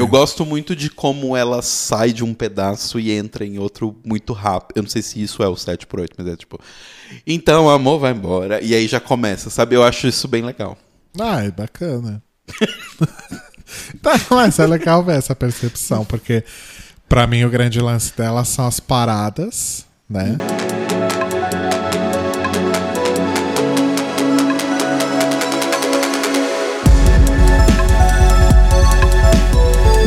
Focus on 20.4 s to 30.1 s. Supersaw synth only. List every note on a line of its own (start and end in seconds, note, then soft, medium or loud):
20.49 20.57 F#4 medium
20.49 20.57 C#5 medium
20.49 20.57 E5 medium
20.49 20.57 G#5 medium
20.49 20.57 A5 loud
20.60 20.78 F#4 medium
20.60 20.78 C#5 medium
20.60 20.78 E5 medium
20.60 20.78 G#5 medium
20.60 20.78 A5 medium
20.80 20.98 F#4 medium
20.80 20.98 C#5 medium
20.80 20.98 E5 medium
20.80 20.98 G#5 medium
20.80 20.98 A5 loud
21.01 21.09 F#4 medium
21.01 21.09 C#5 medium
21.01 21.09 E5 medium
21.01 21.09 G#5 medium
21.01 21.09 A5 medium
21.11 21.28 F#4 medium
21.11 21.28 C#5 medium
21.11 21.28 E5 medium
21.11 21.28 G#5 medium
21.11 21.28 A5 medium
21.31 21.39 F#4 medium
21.31 21.39 C#5 medium
21.31 21.39 E5 medium
21.31 21.39 G#5 medium
21.31 21.39 A5 loud
21.42 21.60 F#4 loud
21.42 21.60 C#5 medium
21.42 21.60 E5 medium
21.42 21.60 G#5 medium
21.42 21.60 A5 loud
21.62 21.80 F#4 medium
21.62 21.80 C#5 medium
21.62 21.80 E5 medium
21.62 21.80 G#5 medium
21.62 21.80 A5 loud
21.83 21.91 F#4 medium
21.83 21.91 C#5 medium
21.83 21.91 E5 medium
21.83 21.91 G#5 medium
21.83 21.91 A5 loud
21.93 22.11 F#4 medium
21.93 22.11 C#5 medium
21.93 22.11 E5 medium
21.93 22.11 G#5 medium
21.93 22.11 A5 medium
22.13 22.21 F#4 medium
22.13 22.21 C#5 medium
22.13 22.21 E5 medium
22.13 22.21 G#5 medium
22.13 22.21 A5 loud
22.24 22.42 F#4 medium
22.24 22.42 C#5 medium
22.24 22.42 E5 medium
22.24 22.42 G#5 medium
22.24 22.42 A5 medium
22.45 22.63 F#4 medium
22.45 22.63 C#5 medium
22.45 22.63 E5 medium
22.45 22.63 G#5 medium
22.45 22.63 A5 loud
22.65 22.73 F#4 medium
22.65 22.73 C#5 medium
22.65 22.73 E5 medium
22.65 22.73 G#5 medium
22.65 22.73 A5 medium
22.75 22.92 F#4 medium
22.75 22.92 C#5 medium
22.75 22.92 E5 medium
22.75 22.92 G#5 medium
22.75 22.92 A5 medium
22.96 23.04 F#4 loud
22.96 23.04 C#5 medium
22.96 23.04 E5 medium
22.96 23.04 G#5 medium
22.96 23.04 A5 loud
23.06 23.24 F#4 loud
23.06 23.24 C#5 medium
23.06 23.24 E5 medium
23.06 23.24 G#5 medium
23.06 23.24 A5 loud
23.27 23.45 F#4 loud
23.27 23.45 C#5 medium
23.27 23.45 E5 medium
23.27 23.45 G#5 medium
23.27 23.45 A5 loud
23.47 23.56 F#4 medium
23.47 23.56 C#5 medium
23.47 23.56 E5 medium
23.47 23.56 G#5 medium
23.47 23.56 A5 loud
23.57 23.75 C#4 medium
23.57 23.75 C#5 medium
23.57 23.75 E5 medium
23.57 23.75 G#5 medium
23.57 23.75 B5 medium
23.78 23.86 C#4 medium
23.78 23.86 C#5 medium
23.78 23.86 E5 medium
23.78 23.86 G#5 medium
23.78 23.86 B5 loud
23.88 24.06 C#4 medium
23.88 24.06 C#5 medium
23.88 24.06 E5 medium
23.88 24.06 G#5 medium
23.88 24.06 C#6 medium
24.09 24.27 C#4 loud
24.09 24.27 C#5 medium
24.09 24.27 E5 medium
24.09 24.27 G#5 medium
24.09 24.27 B5 loud
24.29 24.38 C#4 medium
24.29 24.38 C#5 medium
24.29 24.38 E5 medium
24.29 24.38 G#5 medium
24.29 24.38 B5 loud
24.39 24.57 C#4 medium
24.39 24.57 C#5 medium
24.39 24.57 E5 medium
24.39 24.57 G#5 medium
24.39 24.57 B5 medium
24.60 24.68 C#4 loud
24.60 24.68 C#5 medium
24.60 24.68 E5 medium
24.60 24.68 G#5 medium
24.60 24.68 B5 loud
24.71 24.89 C#4 medium
24.71 24.89 C#5 medium
24.71 24.89 E5 medium
24.71 24.89 G#5 medium
24.71 24.89 B5 loud
24.91 25.09 C#4 medium
24.91 25.09 C#5 medium
24.91 25.09 E5 medium
24.91 25.09 G#5 medium
24.91 25.09 B5 loud
25.12 25.20 C#4 medium
25.12 25.20 C#5 medium
25.12 25.20 E5 medium
25.12 25.20 G#5 medium
25.12 25.20 B5 loud
25.21 25.40 C#4 medium
25.21 25.40 C#5 medium
25.21 25.40 E5 medium
25.21 25.40 G#5 medium
25.21 25.40 B5 medium
25.42 25.50 C#4 loud
25.42 25.50 C#5 medium
25.42 25.50 E5 medium
25.42 25.50 G#5 medium
25.42 25.50 B5 loud
25.53 25.71 C#4 medium
25.53 25.71 C#5 medium
25.53 25.71 E5 medium
25.53 25.71 G#5 medium
25.53 25.71 C#6 medium
25.73 25.91 C#4 loud
25.73 25.91 C#5 medium
25.73 25.91 E5 medium
25.73 25.91 G#5 medium
25.73 25.91 B5 loud
25.94 26.02 C#4 medium
25.94 26.02 C#5 medium
25.94 26.02 E5 medium
25.94 26.02 G#5 medium
25.94 26.02 B5 loud
26.04 26.21 C#4 medium
26.04 26.21 C#5 medium
26.04 26.21 E5 medium
26.04 26.21 G#5 medium
26.04 26.21 B5 medium
26.35 26.42 C#4 medium
26.35 26.42 C#5 medium
26.35 26.42 E5 medium
26.35 26.42 G#5 medium
26.35 26.42 B5 loud
26.86 27.04 F#4 medium
26.86 27.04 C#5 medium
26.86 27.04 E5 medium
26.86 27.04 G#5 medium
26.86 27.04 A5 medium
27.06 27.15 F#4 loud
27.06 27.15 C#5 medium
27.06 27.15 E5 medium
27.06 27.15 G#5 medium
27.06 27.15 A5 loud
27.17 27.35 F#4 medium
27.17 27.35 C#5 medium
27.17 27.35 E5 medium
27.17 27.35 G#5 medium
27.17 27.35 A5 medium
27.38 27.56 F#4 loud
27.38 27.56 C#5 medium
27.38 27.56 E5 medium
27.38 27.56 G#5 medium
27.38 27.56 A5 loud
27.58 27.67 F#4 medium
27.58 27.67 C#5 medium
27.58 27.67 E5 medium
27.58 27.67 G#5 medium
27.58 27.67 A5 loud
27.68 27.86 F#4 medium
27.68 27.86 C#5 medium
27.68 27.86 E5 medium
27.68 27.86 G#5 medium
27.68 27.86 A5 medium
27.89 27.97 F#4 loud
27.89 27.97 C#5 medium
27.89 27.97 E5 medium
27.89 27.97 G#5 medium
27.89 27.97 A5 loud
27.99 28.17 F#4 loud
27.99 28.17 C#5 medium
27.99 28.17 E5 medium
27.99 28.17 G#5 medium
27.99 28.17 A5 loud
28.20 28.38 F#4 medium
28.20 28.38 C#5 medium
28.20 28.38 E5 medium
28.20 28.38 G#5 medium
28.20 28.38 A5 loud
28.40 28.49 F#4 medium
28.40 28.49 C#5 medium
28.40 28.49 E5 medium
28.40 28.49 G#5 medium
28.40 28.49 A5 loud
28.50 28.68 F#4 medium
28.50 28.68 C#5 medium
28.50 28.68 E5 medium
28.50 28.68 G#5 medium
28.50 28.68 A5 medium
28.71 28.79 F#4 loud
28.71 28.79 C#5 medium
28.71 28.79 E5 medium
28.71 28.79 G#5 medium
28.71 28.79 A5 loud
28.81 28.99 F#4 medium
28.81 28.99 C#5 medium
28.81 28.99 E5 medium
28.81 28.99 G#5 medium
28.81 29.00 A5 medium
29.02 29.20 F#4 loud
29.02 29.20 C#5 medium
29.02 29.20 E5 medium
29.02 29.20 G#5 medium
29.02 29.20 A5 loud
29.23 29.31 F#4 medium
29.23 29.31 C#5 medium
29.23 29.31 E5 medium
29.23 29.31 G#5 medium
29.23 29.31 A5 medium
29.32 29.50 F#4 medium
29.32 29.50 C#5 medium
29.32 29.50 E5 medium
29.32 29.50 G#5 medium
29.32 29.50 A5 medium
29.53 29.61 F#4 loud
29.53 29.61 C#5 medium
29.53 29.61 E5 medium
29.53 29.61 G#5 medium
29.53 29.61 A5 loud
29.64 29.82 F#4 loud
29.64 29.82 C#5 medium
29.64 29.82 E5 medium
29.64 29.82 G#5 medium
29.64 29.82 A5 loud
29.84 30.02 F#4 loud
29.84 30.02 C#5 medium
29.84 30.02 E5 medium
29.84 30.02 G#5 medium
29.84 30.02 A5 loud